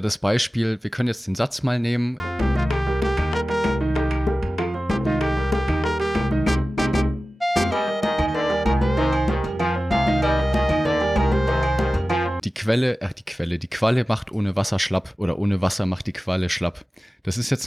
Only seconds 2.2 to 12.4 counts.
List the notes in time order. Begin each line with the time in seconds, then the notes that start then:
Already playing: F2 F4
2.24 C4 C5, high bongo, high conga
2.39 C2 G4, high bongo, low bongo, high conga, high timbale, low timbale
2.55 D#3 D#4 F4 D#5, high bongo, high conga
2.70 G4, high bongo, high timbale, claves
2.87 G3 G4 A#4, high bongo, high conga
3.02 G4, high bongo, high conga, high timbale, low timbale
3.17 D#2 D#3 D#4 D#5, high conga, low conga, high timbale, claves
3.33 G3 G4 A#4, high bongo, high conga
3.48 G3 G4 A#4, high bongo, high conga, high timbale
3.64 C2, high bongo, low bongo, high conga, high timbale, low timbale, claves
3.80 D#3 D#4 D#5, high bongo
3.95 D#3 D#4 G4 D#5, high bongo, high conga, high timbale
4.11 high bongo, high conga, high timbale, claves
4.27 G3 G4 A#4, high bongo, high conga, low timbale
4.42 F2, high conga, high timbale
4.58 F3 F4 F5, high bongo, high conga, high timbale, claves
4.74 C4 C5, high bongo, high conga
4.89 C2 G4, high bongo, low bongo, high conga, high timbale, low timbale
5.05 D#3 D#4 F4 D#5, high bongo, high conga
5.21 G4, high bongo, high timbale, claves
5.37 G3 G4 A#4, high bongo, high conga
5.52 G4, high bongo, high conga, high timbale, low timbale
5.68 D#2 D#3 D#4 D#5, high conga, low conga, high timbale, claves
5.84 G3 G4 A#4, high bongo, high conga
5.99 G3 G4 A#4, high bongo, high conga, high timbale
6.15 C2, high bongo, low bongo, high conga, high timbale, low timbale, claves
6.31 D#3 D#4 D#5, high bongo, high conga
6.46 C2 C4 D#4 G4, low bongo, high conga, high timbale, claves
6.77 C2 C4 D#4 G4, low bongo, high conga, high timbale, claves
6.93 C2 C4 D#4 G4, low bongo, high conga, high timbale, claves
7.41 F5
7.56 F2 C4 F4 G4, low bongo, high conga, high timbale, claves
7.71 G3 D#5, cowbell, low agogo, claves
7.87 G3 G4 A#4, high conga
8.02 D#3 D#5, cowbell, high conga, low timbale, low agogo
8.18 D#2 D#3 D#4 D#5, cowbell, high conga, low conga, low agogo, claves
8.28 D#5
8.34 D3 D5, cowbell, high conga
8.50 G3 G4 A#4, high conga, low agogo
8.65 C2 D#3 A#4, cowbell, high conga, low timbale, low agogo, claves
8.81 G3 G4 A#4 C5, cowbell, high conga
8.97 C3 D#3 D#4 D#5, cowbell, high conga, low agogo
9.12 high conga, low agogo, claves
9.28 D#3 G3 G4 A#4, cowbell, high conga, low timbale
9.44 F2, cowbell, high conga, low agogo
9.59 F3 F4 F5, cowbell, high conga, low agogo, claves
9.75 C4 C5, high conga
9.91 C2 C3 F5, cowbell, high conga, low timbale, low agogo
10.07 D#3 D#4 D#5, cowbell, high conga
10.22 G3 D#5, cowbell, low agogo, claves
10.38 G3 G4 A#4, high conga
10.53 D#3 D#5, cowbell, high conga, low timbale, low agogo
10.69 D#2 D#3 D#4 D#5, cowbell, high conga, low conga, low agogo, claves
10.85 D3 D5, cowbell, high conga, low conga
11.00 G3 G4 A#4, high conga, low agogo
11.15 C2 D#3 A#4, cowbell, high conga, low timbale, low agogo, claves
11.32 G3 G4 A#4 C5, cowbell, high conga
11.47 C3 D#3 D#4 D#5, cowbell, high conga, low agogo
11.63 high conga, low agogo, claves
11.78 D#3 G3 G4 A#4, cowbell, high conga, low timbale
11.93 F2, cowbell, high conga, low agogo
12.09 F3 F4 F5, cowbell, high conga, low agogo, claves
12.25 C4 C5, high conga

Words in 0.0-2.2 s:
das Beispiel, wir können jetzt den Satz mal nehmen,